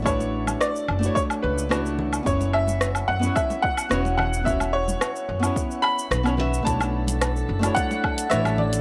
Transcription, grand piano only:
\new Staff \with { instrumentName = "Grand piano" } { \time 4/4 \key b \minor \tempo 4 = 109 cis''4 d''4 cis''8 b'4 r8 | cis''8 e''4 fis''8 e''8 fis''4 fis''8 | e''8 cis''2 b''4. | a''4. r8 fis''4 e''8 d''8 | }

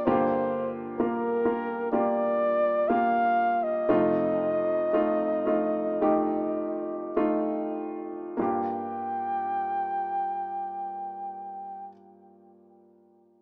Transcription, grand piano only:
<<
  \new Staff \with { instrumentName = "Grand piano" } { \time 4/4 \key g \minor \tempo 4 = 54 <bes f' g'>4 <bes f' bes'>8 <bes f' bes'>8 <bes f' g'>4 <bes f' g'>4 | <a ees' f'>4 <a ees' f'>8 <a ees' f'>8 <a ees' g'>4 <a ees' f'>4 | <bes f' g'>1 | }
  \new Staff \with { instrumentName = "Grand piano" } { \clef bass \time 4/4 \key g \minor <g, d>1 | <f, c>1 | g,1 | }
>>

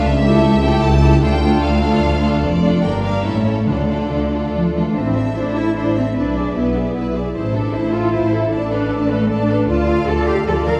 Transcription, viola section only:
\new Staff \with { instrumentName = "Viola section" } { \time 3/4 \key d \minor \tempo 4 = 152 r8 <a e'>4 <a e'>4 <a e'>8 | <a d'>8 <a d'>4 <a d'>4 <a d'>8 | r8 <a d'>8 <bes d'>8 <bes d'>8 <a cis'>8 <a cis'>8 | <a d'>8 <a d'>4 <a d'>4 <a d'>8 |
\key a \minor e'8 a'8 e'8 a'8 e'8 a'8 | e'8 gis'8 e'8 gis'8 e'8 gis'8 | e'8 a'8 e'8 a'8 e'8 a'8 | a'8 b'8 a'8 b'8 a'8 b'8 |
\key d \minor f'8 a'8 f'8 a'8 f'8 a'8 | }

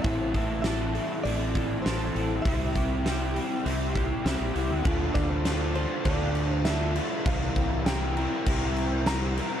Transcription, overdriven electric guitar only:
\new Staff \with { instrumentName = "Overdriven electric guitar" } { \time 4/4 \key d \minor \tempo 4 = 100 <a, e c' e' a'>8 <c' e' a'>8 <e c' e' a'>8 <c' e' a'>8 <a, e c' e' a'>8 <c' e' a'>8 <e c' e' a'>8 <c' e' a'>8 | <c g c' e' g'>8 <c' e' g'>8 <g c' e' g'>8 <c' e' g'>8 <c g c' e' g'>8 <c' e' g'>8 <g c' e' g'>8 <c' e' g'>8 | <d d' f' a'>4 <d d' f' a'>8 <d' f' a'>8 <d d' f' a'>4 <d d' f' a'>8 <d' f' a'>8 | <c e g c' e' bes'>4 <g c' e' bes'>8 <g c' e' bes'>8 <g c' e' bes'>4 <g c' e' bes'>8 <g c' e' bes'>8 | }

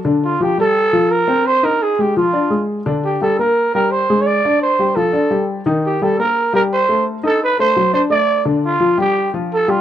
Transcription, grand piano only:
\new Staff \with { instrumentName = "Grand piano" } { \time 4/4 \key g \minor \tempo 4 = 171 <d d'>4 <f f'>8 <g g'>4 <f f'>4 <c' c''>8~ | <c' c''>8 <ees' ees''>4 <aes aes'>8 <f f'>8 <d' d''>8 <aes aes'>4 | <d d'>4 <g g'>8 <bes bes'>4 <g g'>4 <aes aes'>8~ | <aes aes'>8 <d' d''>4 <g g'>8 <f f'>8 <d' d''>8 <g g'>4 |
<ees ees'>4 <g g'>8 <bes bes'>4 <g g'>4 <a a'>8~ | <a a'>8 <ees' ees''>4 <a a'>8 <fis fis'>8 <d' d''>8 <a a'>4 | <d d'>4 <f f'>8 <g g'>4 <f f'>4 <g g'>8 | }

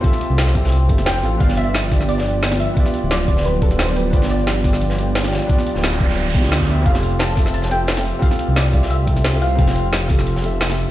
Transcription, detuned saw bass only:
\new Staff \with { instrumentName = "Detuned saw bass" } { \clef bass \time 4/4 \key g \mixolydian \tempo 4 = 176 r8. c,4.~ c,16 f,,4 a,,8 | g,,2.~ g,,8. r16 | r8. d,,2.~ d,,16 | g,,2.~ g,,8. r16 |
r8. d,,4.~ d,,16 d,4. | f,,2.~ f,,8. r16 | r8. c,2.~ c,16 | f,,2.~ f,,8. r16 | }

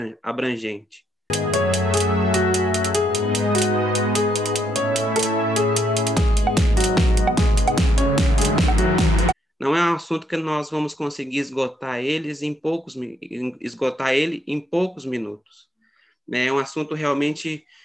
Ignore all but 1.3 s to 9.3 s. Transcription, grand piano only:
\new Staff \with { instrumentName = "Grand piano" } { \time 4/4 \key gis \phrygian \tempo 4 = 149 gis'8 cis''8 r8 gis'8 r8 fis'4. | gis'4. fis'4. gis'4~ | gis'8 cis''8 r8 a'8 r8 gis'4. | <gis gis'>4. <fis fis'>4. <gis gis'>4~ |
<gis gis'>8 <cis' cis''>8 r8 <gis gis'>8 r8 <fis fis'>4. | }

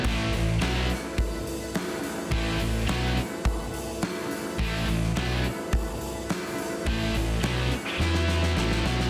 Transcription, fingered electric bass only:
\new Staff \with { instrumentName = "Fingered electric bass" } { \clef bass \time 4/4 \key e \phrygian \tempo 4 = 106 a,,8 a,,8 b,,8 r2 r8 | a,,8 a,,8 b,,8 r2 r8 | a,,8 a,,8 b,,8 r2 r8 | a,,8 a,,8 b,,8 r8 e,4 a,,8 b,,8 | }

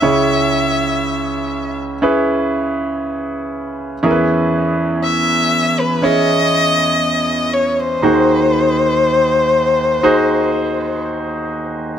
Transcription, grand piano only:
<<
  \new Staff \with { instrumentName = "Grand piano" } { \time 4/4 \key e \major \tempo 4 = 60 <cis' e' gis' cis''>2 <cis' e' gis' b'>2 | <cis' e' gis' ais' b'>2 <cis' e' gis' cis''>2 | <dis' fis' gis' bis'>2 <dis' fis' gis' bis'>2 | }
  \new Staff \with { instrumentName = "Grand piano" } { \clef bass \time 4/4 \key e \major <cis, cis>1 | <e, e>1 | <dis, dis>1 | }
>>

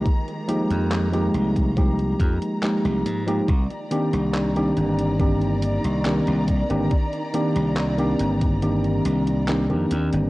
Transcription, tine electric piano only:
\new Staff \with { instrumentName = "Tine electric piano" } { \time 4/4 \key c \minor \tempo 4 = 70 r8 <f aes bes ees' g'>8. <f aes bes ees' g'>8. <f aes bes ees' g'>4 <f aes bes ees' g'>8. <f aes bes ees' g'>16 | r8 <ees bes c' d' g'>8. <ees bes c' d' g'>8. <ees bes c' d' g'>4 <ees bes c' d' g'>8. <ees bes c' d' g'>16 | r8 <ees bes c' d' g'>8. <ees bes c' d' g'>8. <ees bes c' d' g'>4 <ees bes c' d' g'>16 <ees bes c' d' g'>8. | }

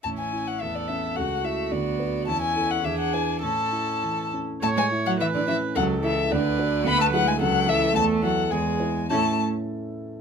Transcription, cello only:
\new Staff \with { instrumentName = "Cello" } { \clef bass \time 2/4 \key a \major \tempo 4 = 106 e'4 a'4 | fis'2 | e'4 gis'4 | a'4. r8 |
a16 gis8 fis16 e16 d16 e8 | fis8 e8 d4 | b16 a16 fis16 gis16 fis8 e8 | a8 fis8 gis4 |
a8 r4. | }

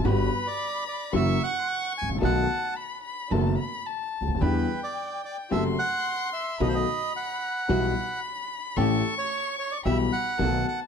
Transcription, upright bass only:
\new Staff \with { instrumentName = "Upright bass" } { \clef bass \time 4/4 \key e \minor \tempo 4 = 110 g,,16. r4. r32 fis,,16. r4 r16 gis,,32 a,,32 ais,,32 | b,,16. r4. r32 fis,,16. r4 r16 cis,32 d,32 dis,32 | e,16. r4. r32 fis,,16. r4. r32 | b,,16. r4. r32 b,,16. r4. r32 |
a,,16. r4. r32 b,,16. r8 r32 b,,16. r8 r32 | }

